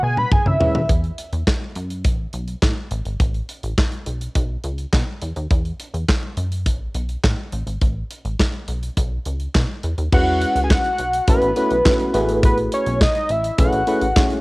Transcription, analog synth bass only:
0.03 B2
0.46 C#3
0.75 D#2
0.89 E2
1.33 E2
1.76 F#2
2.05 A1
2.34 B1
2.62 A2
2.91 A1
3.06 G#1
3.20 A1
3.63 A1
4.06 B1
4.35 B1
4.64 C#2
4.93 B2
5.22 E2
5.36 D#2
5.51 E2
5.94 E2
6.37 F#2
6.66 A1
6.95 B1
7.24 A2
7.52 A1
7.67 G#1
7.82 A1
8.25 A1
8.68 B1
8.97 B1
9.26 C#2
9.55 B2
9.84 E2
9.98 D#2
10.12 E2
10.56 C#2
10.99 B1
11.28 A1
11.42 A1
11.71 B1
12.14 A1
12.86 B1
13.29 A1
13.59 B1
13.73 A1
14.02 A1

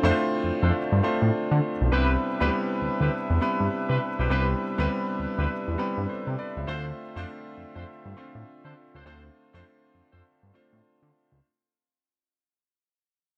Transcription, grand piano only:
Already playing: A3 C4 D4 F4 C5
0.03 A3 C4 D4 E4 C5
0.11 F4
1.03 A3 C4 D4 F4 C5
1.92 G3 B3 C4 E4 B4
2.41 G3 B3 C4 E4 B4
3.41 G3 B3 C4 E4 B4
4.30 G3 B3 C4 E4 B4
4.78 G3 B3 C4 E4 B4
5.78 G3 B3 C4 E4 B4
6.09 A4 C5
6.39 B4 D5
6.57 C5 E5
6.67 A3 C4 D4 F4 C5
7.16 A3 C4 D4 F4 C5
8.17 A3 C4 D4 F4 C5
9.06 A3 C4 D4 F4 C5
9.54 A3 C4 D4 F4 C5
10.54 A3 C4 D4 F4 C5

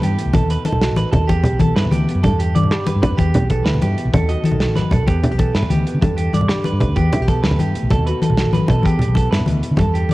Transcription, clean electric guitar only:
0.03 G4
0.34 A4
0.50 B4
0.66 A4
0.97 B4
1.12 A4
1.28 G4
1.60 A4
1.76 B4
1.91 G4
2.23 A4
2.39 G4
2.55 D5
2.87 B4
3.02 B4
3.17 G4
3.50 A4
3.65 B4
3.82 G4
4.14 A4
4.29 D#5
4.45 A4
4.76 B4
4.91 A4
5.07 G4
5.38 A4
5.55 B4
5.70 G4
6.01 A4
6.17 G4
6.34 D5
6.65 B4
6.80 B4
6.96 G4
7.28 A4
7.43 B4
7.59 G4
7.90 A4
8.06 B4
8.22 A4
8.53 B4
8.70 A4
8.85 G4
9.15 A4
9.31 B4
9.47 muted clean electric guitar stroke
9.79 A4
9.94 G4

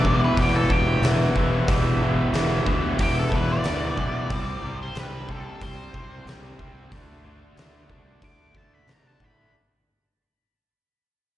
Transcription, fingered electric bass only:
Already playing: E1
0.38 E1
0.70 E1
1.02 E1
1.36 E1
1.68 E1
2.33 E1
2.66 D2
2.99 E1
3.32 E1
3.64 D2
3.98 B1
4.30 C2
4.62 C2
4.96 C2
5.61 C2
5.94 C2
6.25 C2
6.59 C2
6.91 D2
7.57 D2
7.89 C2
8.22 D2
8.55 D2
8.87 C3
9.20 A2

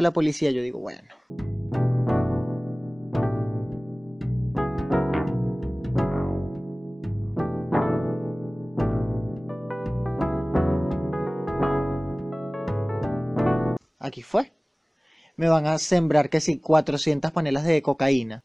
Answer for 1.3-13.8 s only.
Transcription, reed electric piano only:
Already playing: C#3 F#3 B3 E4 G#4
1.72 B2 E3 A3 D4 G4
2.07 B2 E3 A3 D4 F#4
3.13 B2 E3 A3 D4 F#4
3.23 G4
4.55 C#3 F#3 B3 E4 G#4
4.90 C#3 F#3 B3 E4 A#4
5.96 C#3 F#3 B3 E4 G#4
7.36 B2 E3 A3 D4 G4
7.72 B2 E3 A3 D4 G#4
7.82 A4
8.77 B2 E3 A3 D4 G4
9.49 B4 D5
9.71 G4 B4
10.06 E4 G4
10.18 C#3 F#3 B3 E4 G#4
10.54 C#3 F#3 B3 E4 F#4
10.91 E4 G#4
11.13 G#4 B4
11.26 F#4 A#4
11.47 E4 G#4
11.59 C#3 F#3 B3 E4 G#4
12.32 C#5 E5
12.54 A4 C#5
12.68 G#4 B4
12.89 F#4 A4
13.01 B2 E3 A3 D4 G4
13.36 B2 E3 A3 D4 F4
13.46 F#4

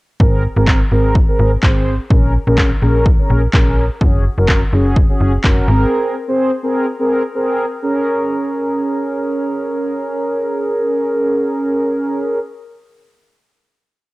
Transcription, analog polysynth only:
0.20 C4 G#4 A#4
0.56 C4 G#4 A#4
0.91 C4 G#4 A#4
1.28 C4 G#4 A#4
1.63 C4 G#4 C5
2.10 C#4 G#4 A#4
2.47 C#4 G#4 A#4
2.82 C#4 G#4 A#4
3.18 C#4 G#4 A#4
3.53 C#4 G#4 A#4
4.01 C#4 F#4 G#4
4.38 C#4 F#4 A#4
4.72 C#4 F#4 G#4
5.09 C#4 F#4 G#4
5.44 C#4 F#4 A#4
5.68 C4 G#4 A#4
6.28 C4 G#4 C5
6.63 C4 G#4 A#4
6.99 C4 G#4 A#4
7.34 C4 G#4 A#4
7.82 C#4 G#4 A#4

